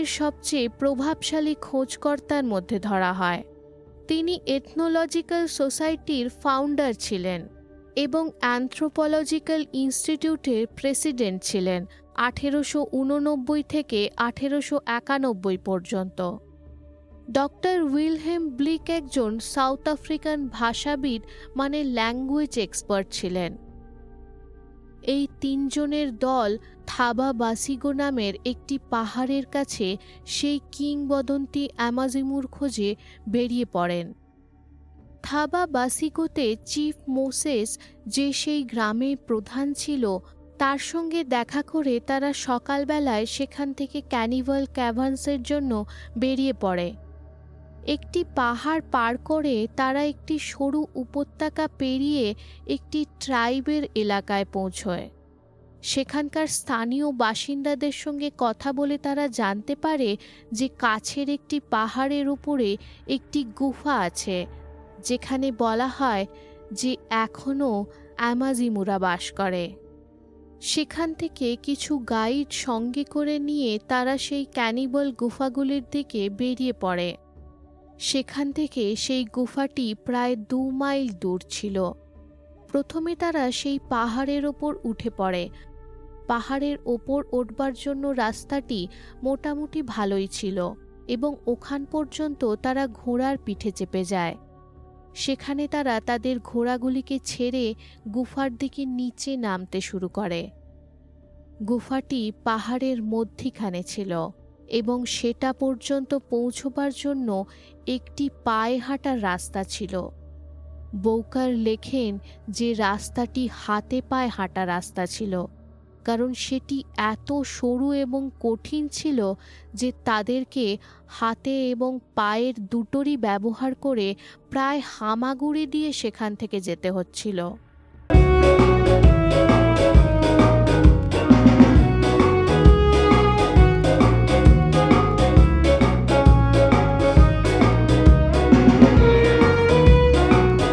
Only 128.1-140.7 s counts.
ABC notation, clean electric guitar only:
X:1
M:4/4
L:1/16
Q:"Swing" 1/4=133
K:B
V:1 name="Clean electric guitar"
z2 [EGc] z3 [EGc] z3 [EGc] z3 [EGc] z | z2 [DGB] z3 [DGB] z3 [DFA] z3 [DFA] z | z2 [DFB] z3 [DFB] z3 [DFB] z3 [DFB] z | z2 [DF^B] z3 [DFB] z3 [DFB] z3 [DFB] z |
z2 [EGc] z3 [EGc] z3 [EGc] z3 [EGc] z | z2 [DGB] z3 [DGB] z3 [DGB] z3 [DGB] z | z2 [DFB] z3 [DFB] z3 [DFB] z3 [DFB] z |]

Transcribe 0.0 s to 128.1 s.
সবচেয়ে প্রভাবশালী খোঁজকর্তার মধ্যে ধরা হয়। তিনি এথনোলজিক্যাল সোসাইটির ফাউন্ডার ছিলেন এবং অ্যান্থ্রোপোলজিক্যাল ইনস্টিটিউটের প্রেসিডেন্ট ছিলেন আঠেরোশো উননব্বই থেকে আঠেরোশো একানব্বই পর্যন্ত। ডক্টর উইলহেম ব্লিক একজন সাউথ আফ্রিকান ভাষাবিদ মানে ল্যাঙ্গুয়েজ এক্সপার্ট ছিলেন। এই তিনজনের দল থাবা বাসিগো নামের একটি পাহাড়ের কাছে সেই কিংবদন্তি অ্যামাজিমুর খোঁজে বেরিয়ে পড়েন। থাবা বাসিগোতে চিফ মোসেস যে সেই গ্রামের প্রধান ছিল, তার সঙ্গে দেখা করে তারা সকালবেলায় সেখান থেকে ক্যানিভাল ক্যাভান্সের জন্য বেরিয়ে পড়ে। একটি পাহাড় পার করে তারা একটি সরু উপত্যকা পেরিয়ে একটি ট্রাইবের এলাকায় পৌঁছয়। সেখানকার স্থানীয় বাসিন্দাদের সঙ্গে কথা বলে তারা জানতে পারে যে কাছের একটি পাহাড়ের উপরে একটি গুফা আছে, যেখানে বলা হয় যে এখনও অ্যামাজিমুরা বাস করে। সেখান থেকে কিছু গাইড সঙ্গে করে নিয়ে তারা সেই ক্যানিবল গুফাগুলির দিকে বেরিয়ে পড়ে। সেখান থেকে সেই গুফাটি প্রায় দু মাইল দূর ছিল। প্রথমে তারা সেই পাহাড়ের ওপর উঠে পড়ে। পাহাড়ের ওপর উঠবার জন্য রাস্তাটি মোটামুটি ভালোই ছিল এবং ওখান পর্যন্ত তারা ঘোড়ার পিঠে চেপে যায়। সেখানে তারা তাদের ঘোড়াগুলিকে ছেড়ে গুফার দিকে নিচে নামতে শুরু করে। গুফাটি পাহাড়ের মধ্যিখানে ছিল। এবং সেটা পর্যন্ত পৌঁছবার জন্য একটি পায়ে হাঁটার রাস্তা ছিল। বৌকার লেখেন যে রাস্তাটি হাতে পায়ে হাঁটা রাস্তা ছিল, কারণ সেটি এত সরু এবং কঠিন ছিল যে তাদেরকে হাতে এবং পায়ের দুটোরই ব্যবহার করে প্রায় হামাগুড়ি দিয়ে সেখান থেকে যেতে হচ্ছিল।